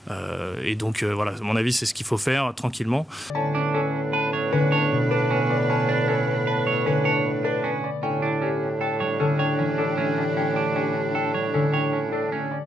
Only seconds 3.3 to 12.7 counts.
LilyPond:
<<
  \new Staff \with { instrumentName = "Grand piano" } { \time 6/4 \key a \mixolydian \tempo 4 = 154 a''8 r8 a'8 r8 a''8 r8 b'8 a''8 r8 b'8 r8 d''8 | a''8 r8 a'8 r8 a''8 r8 b'8 a''8 r8 b'8 r8 d''8 | g''8 r8 g'8 r8 g''8 r8 a'8 g''8 r8 a'8 r8 d''8 | g''8 r8 g'8 r8 g''8 r8 a'8 g''8 r8 a'8 r8 d''8 | }
  \new Staff \with { instrumentName = "Violin section" } { \time 6/4 \key a \mixolydian <b b'>1.~ | <b b'>1~ <b b'>4. r8 | <d' g'>1.~ | <d' g'>1~ <d' g'>4. r8 | }
  \new Staff \with { instrumentName = "Clean electric guitar" } { \time 6/4 \key a \mixolydian cis'8 d'8 cis'8 r8 b'8 cis''8 cis'8 cis''8 r8 d'8 cis'8 r8 | cis'8 d'8 cis'8 r8 b'8 cis''8 cis'8 cis''8 r8 d'8 cis'8 r8 | cis'8 d'8 cis'8 r8 a'8 cis''8 cis'8 cis''8 cis'8 d'8 cis'8 r8 | cis'8 d'8 cis'8 r8 a'8 cis''8 cis'8 cis''8 cis'8 d'8 cis'8 r8 | }
  \new Staff \with { instrumentName = "Oboe" } { \time 6/4 \key a \mixolydian d'1.~ | d'1~ d'4. r8 | d'1.~ | d'1~ d'4. r8 | }
  \new Staff \with { instrumentName = "Harp" } { \clef bass \time 6/4 \key a \mixolydian r8 cis'2 a8 d4 b,4 b4~ | b2~ b8 a8 d2 b4 | r8 e'2 g8 d4 e4 a4~ | a2~ a8 g8 d2 a4 | }
  \new Staff \with { instrumentName = "Bassoon" } { \clef bass \time 6/4 \key a \mixolydian a,1.~ | a,1. | a,1.~ | a,1. | }
>>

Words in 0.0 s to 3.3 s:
et donc, voilà, à mon avis, c'est ce qu'il faut faire tranquillement.